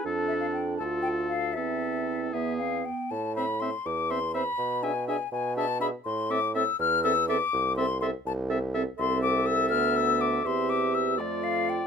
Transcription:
X:1
M:6/8
L:1/16
Q:3/8=81
K:Am
V:1 name="Flute"
z2 e f g2 a2 g2 f2 | e6 e2 f2 g2 | a2 b2 c'2 d'2 c'2 b2- | b2 ^g2 g2 g2 a2 b2 |
c'2 d'2 e'2 f'2 e'2 d'2- | d'2 c'2 c'2 a2 z4 | [K:Ddor] c'2 d'2 e'2 f'2 e'2 d'2 | c'2 d'2 e'2 d2 f2 g2 |]
V:2 name="Oboe"
A6 A6 | A6 ^G4 z2 | z2 e2 e2 z2 e2 e2 | z2 e2 e2 z2 e2 e2 |
z2 e2 e2 z2 e2 e2 | z2 e2 e2 z2 e2 e2 | [K:Ddor] e12 | e6 d6 |]
V:3 name="Clarinet"
D6 F6 | C6 B,2 C2 B,2 | z2 c2 c2 z2 c2 c2 | z2 ^G2 G2 z2 G2 G2 |
z2 A2 A2 z2 A2 A2 | z2 A2 A2 z2 A2 A2 | [K:Ddor] A12 | G6 F6 |]
V:4 name="French horn"
A6 F6 | E8- E z3 | z2 C2 C2 z2 C2 C2 | z2 D2 D2 z2 D2 D2 |
z2 C2 C2 z2 C2 C2 | z2 C2 C2 z2 C2 C2 | [K:Ddor] C6 B,6 | C6 A,6 |]
V:5 name="Bassoon" clef=bass
F,,6 D,,6 | E,,6 E,,4 z2 | A,,6 E,,6 | B,,6 B,,6 |
A,,6 E,,6 | C,,6 C,,6 | [K:Ddor] C,,6 D,,6 | E,,6 F,,6 |]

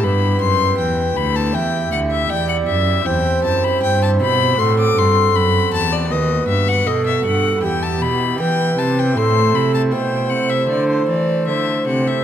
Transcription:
X:1
M:4/4
L:1/16
Q:1/4=79
K:Em
V:1 name="Violin"
b2 c'2 g2 b a g2 f e g f e2 | g2 a b g a b2 c' d' c'2 b2 a d | ^d2 e f d e f2 g a b2 g2 a g | c'2 b a g2 f e d c d2 e2 f e |]
V:2 name="Flute"
B8 e4 d4 | c8 A6 z2 | B4 A4 G4 B4 | A4 c8 c4 |]
V:3 name="Pipe organ"
[B,EG]16 | [CEG]8 [CF]8 | [B,F]8 [B,EG]8 | [A,Ec]16 |]
V:4 name="Pipe organ" clef=bass
G,,2 F,,2 E,,2 D,,2 E,,2 D,,2 E,,2 F,,2 | E,,2 F,,2 G,,2 B,,2 A,,2 G,,2 F,,2 E,,2 | ^D,,2 G,,2 B,,2 G,,2 E,,2 B,,2 E,2 C,2 | A,,2 C,2 B,,2 C,2 D,2 E,2 D,2 C,2 |]
V:5 name="Cello" clef=bass
G,,2 F,,2 E,,2 D,,2 E,,2 D,,2 E,,2 F,,2 | E,,2 F,,2 G,,2 B,,2 A,,2 G,,2 F,,2 E,,2 | ^D,,2 G,,2 B,,2 G,,2 E,,2 B,,2 E,2 C,2 | A,,2 C,2 B,,2 C,2 D,2 E,2 D,2 C,2 |]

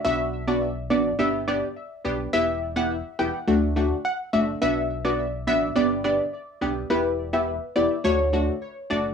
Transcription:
X:1
M:4/4
L:1/16
Q:1/4=105
K:Bm
V:1 name="Synth pluck"
e2 z d z2 d z e z d z4 z | e2 z f z2 g z4 z f z e z | e2 z d z2 e z d z d z4 z | B2 z e z2 d z c3 z3 d z |]
V:2 name="Synth stab"
[B,DF]3 [B,DF] z2 [B,DF] z [B,DG]2 [B,DG] z3 [B,DG]2 | [B,EG]3 [B,EG] z2 [B,EG] z [A,DF]2 [A,DF] z3 [A,DF]2 | [B,DF]3 [B,DF] z2 [B,DF] z [B,DG]2 [B,DG] z3 [B,DG]2 | [B,EG]3 [B,EG] z2 [B,EG] z [A,DF]2 [A,DF] z3 [A,DF]2 |]
V:3 name="Sub bass" clef=bass
B,,,6 A,,,2 G,,,4 z2 B,,,2 | E,,,4- E,,, z E,,, z D,,4 z2 F,,,2 | B,,,6 A,,,2 G,,,4 z2 B,,,2 | E,,,4- E,,, z E,,, z D,,4 z2 F,,,2 |]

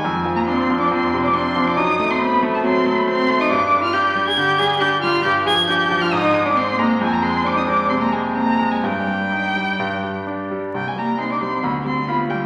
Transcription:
X:1
M:4/4
L:1/16
Q:1/4=136
K:Gphr
V:1 name="Violin"
a3 b c'3 d' c'3 d' c'3 d' | e'3 c' =b3 =a c'3 b c'3 e' | d'3 f' g'3 a' g'2 a'2 g'2 f'2 | g'2 a'2 g'3 f' e'3 d' c'2 b2 |
a b c'2 d' e' d'2 c' b a2 b3 a | g12- g2 z2 | g a b2 c' d' c'2 =b2 c'2 b2 g2 |]
V:2 name="Cello"
A,3 B, C3 D C3 D C3 D | E3 C =B,3 =A, C3 B, C3 E | D3 F G3 A G2 A2 G2 F2 | G2 A2 G3 F E3 D C2 B,2 |
A, B, C2 D E D2 C B, A,2 B,3 A, | G,12- G,2 z2 | G, A, B,2 C D C2 =B,2 C2 B,2 G,2 |]
V:3 name="Grand piano" clef=bass
F,,2 F,2 D2 F,2 F,,2 C,2 D2 F,2 | ^F,,2 =A,2 C2 A,2 ^F,2 A,2 C2 A,2 | G,,2 G,2 D2 G,2 D,2 G,2 D2 G,2 | G,,2 F,2 D2 F,2 A,,2 A,2 C2 A,2 |
F,,2 A,2 C2 A,2 C,2 A,2 C2 A,2 | G,,2 G,2 E2 G,2 G,,2 G,2 D2 G,2 | C,,2 G,2 E2 G,2 D,,2 G,2 F2 G,2 |]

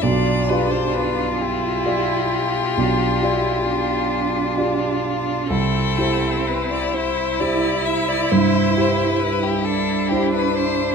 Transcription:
X:1
M:12/8
L:1/16
Q:3/8=44
K:C
V:1 name="Violin"
d2 B c B2 G16 z2 | A4 B d c2 d2 e d c4 B G A2 G B c2 |]
V:2 name="Grand piano"
B,,,2 [FGd]6 [FGd]4 B,,,2 [FGd]6 [FGd]4 | C,,2 [EGc]6 [EGc]4 G,,2 [EGc]6 [EGc]4 |]
V:3 name="Violin"
F24 | E24 |]
V:4 name="Cello"
D6 E6 D2 E2 D8 | C6 E12 D6 |]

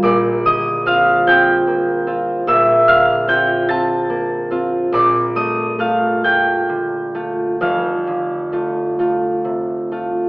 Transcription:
X:1
M:6/8
L:1/8
Q:3/8=47
K:Bb
V:1 name="Harp"
[dfd'f'] [ee'] [ff'] [gg']3 | [=e=e'] [ff'] [gg'] [aa']3 | [dd'] [ee'] [ff'] [gg']3 | [ff']6 |]
V:2 name="Harp"
[B,,,B,,G,B,F] D, [CF] [CF] B, [CF] | [B,,,B,,] D, [CF] [CF] B, [CF] | [B,,,B,,] A, [A,F] [A,F] D, [A,F] | [F,,,F,,] D, [A,F] [A,F] C, [A,F] |]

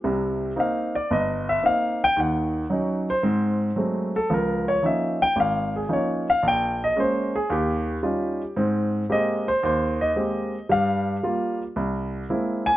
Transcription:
X:1
M:4/4
L:1/8
Q:"Swing" 1/4=113
K:Ab
V:1 name="Grand piano"
z2 f =d e =e f g | _g3 c3 z =A | B d =e g f A d f | g e c A G4 |
z2 e c c e3 | f3 z4 a |]
V:2 name="Grand piano"
[C,,C,]2 [B,CE] z G,,,2 [B,CE] z | [E,,E,]2 [_G,DE] z [A,,C]2 [G,A,=A,C] z | [D,,F,]2 [F,B,DE] z A,,,2 [F,B,DE] z | B,,,2 [A,B,D] z E,,2 [G,DEF] z |
[A,,C]2 [A,B,CG] z E,,2 [A,B,CG] z | [G,,G,]2 [G,B,F] z C,,2 [A,B,C=E] z |]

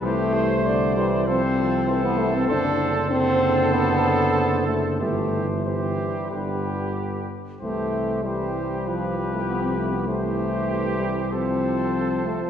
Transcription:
X:1
M:4/4
L:1/16
Q:1/4=97
K:C
V:1 name="Cornet"
c4 d4 c4 c4 | c4 c12 | c4 c4 B6 z2 | c4 c4 B8 |
c8 c8 |]
V:2 name="Trumpet"
G2 c6 A4 A4 | A4 A12 | G4 G4 G6 z2 | G4 G4 G8 |
G8 A8 |]
V:3 name="French horn"
A,6 G,2 C4- C B, A, C | D4 C4 B,6 A,2 | A,3 z G,8- G,2 z2 | A,4 G,4 F,2 G, A, B, C A, B, |
A,6 G,2 C6 A, F, |]
V:4 name="Euphonium" clef=bass
E,4 D,2 E,2 F,2 F,2 E,4 | D,4 D,12 | E,4 E,4 D,6 z2 | E,4 E,4 F,8 |
E,8 F,8 |]
V:5 name="Tuba" clef=bass
C,,16 | ^F,,,16 | G,,,8 G,,,6 z2 | C,,16- |
C,,16 |]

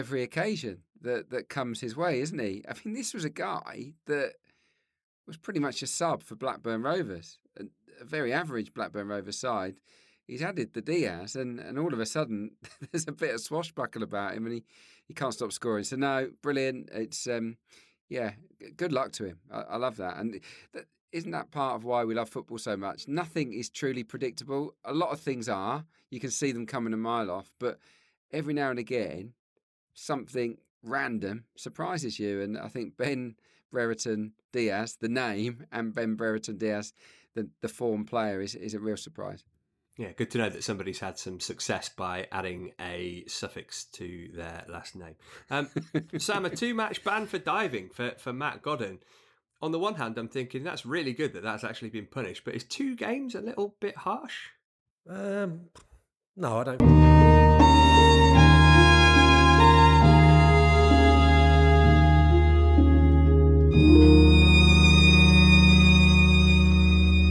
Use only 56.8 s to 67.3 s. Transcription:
X:1
M:4/4
L:1/8
Q:1/4=67
K:Ebm
V:1 name="Violin"
z2 b2 a3 b | f6 z2 | e'8 |]
V:2 name="Cello"
E2 D2 F4 | A6- A z | G,8 |]
V:3 name="Felt piano"
E,, B D B E,, F D B | E,, A D A E,, F D A | [E,,E,FB]8 |]
V:4 name="Sub bass" clef=bass
E,,8- | E,,8 | E,,8 |]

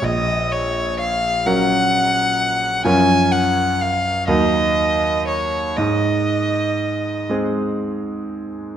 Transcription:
X:1
M:6/8
L:1/8
Q:3/8=41
K:Gblyd
V:1 name="Violin"
e d f g3 | a g f e2 d | e3 z3 |]
V:2 name="Grand piano"
B,,,3 [G,DB]3 | [G,,F,DB]3 [E,,G,EB]3 | A,,3 [A,CA]3 |]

